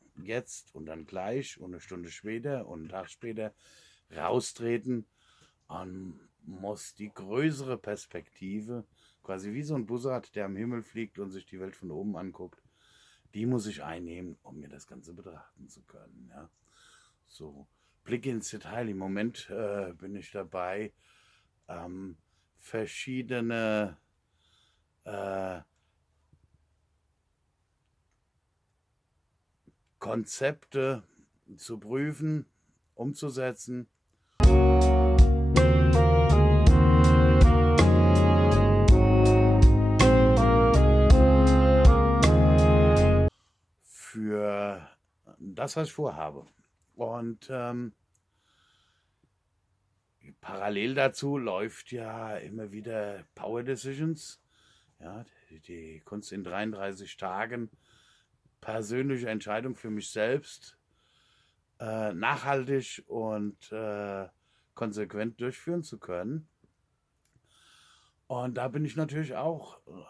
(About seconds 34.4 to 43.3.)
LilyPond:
<<
  \new Staff \with { instrumentName = "Saxophone section" } { \time 6/8 \key des \major \tempo 4. = 54 << { ges'4 r8 c''8 bes'8 aes'8 | c''4 bes'8 aes'4. | ges'4 r8 c''8 bes'8 aes'8 | c''4 bes'8 aes'4. | } \\ { bes4. r4. | ges'4. des'4. | <c' ees'>4. r4. | <f' aes'>4. <c' f'>4. | } >> }
  \new Staff \with { instrumentName = "Tine electric piano" } { \time 6/8 \key des \major <bes des' ges' bes' f''>4 r8 <des bes f' ges' c''>4 r8 | <des bes ees' f' ges' bes'>4 r8 <bes des' ees' f' ges' c''>4 r8 | <aes c' ees' ges' aes'>4 r8 <aes c' ees' ges' aes'>4 r8 | <aes c' ees' f' aes'>4 r8 <des aes c' ees' f' bes'>4 r8 | }
  \new Staff \with { instrumentName = "Tine electric piano" } { \clef bass \time 6/8 \key des \major des4. r4. | ees4. r4. | aes,4. r4. | des4. r4. | }
  \new Staff \with { instrumentName = "Tenor saxophone" } { \time 6/8 \key des \major ges4 r8 c'8 bes8 aes8 | c'4 bes8 aes4 aes8 | ges4 r8 c'8 bes8 aes8 | c'4 bes8 aes4. | }
  \new Staff \with { instrumentName = "Fingered electric bass" } { \clef bass \time 6/8 \key des \major des,4. ees,4 d,8 | ees,4. f,4 g,,8 | aes,,4. bes,,4 c,8 | des,4. ees,4 f,,8 | }
  \new DrumStaff \with { instrumentName = "Drums" } \drummode { \time 6/8 <hh bd>8 hh8 <hh bd>8 <hh ss>8 hh8 hh8 | <hh bd>8 hh8 <hh bd ss>8 <hh ss>8 hh8 hh8 | <hh bd>8 hh8 <hh bd>8 <hh ss>8 hh8 hh8 | <hh bd>8 hh8 <hh bd>8 <hh ss>8 hh8 hh8 | }
>>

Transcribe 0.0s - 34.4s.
jetzt und dann gleich und eine Stunde später und einen Tag später raustreten und muss die größere Perspektive quasi wie so ein Bussard, der am Himmel fliegt und sich die Welt von oben anguckt, die muss ich einnehmen, um mir das Ganze betrachten zu können. Ja. So, Blick ins Detail. Im Moment äh, bin ich dabei, ähm, verschiedene äh, Konzepte zu prüfen, umzusetzen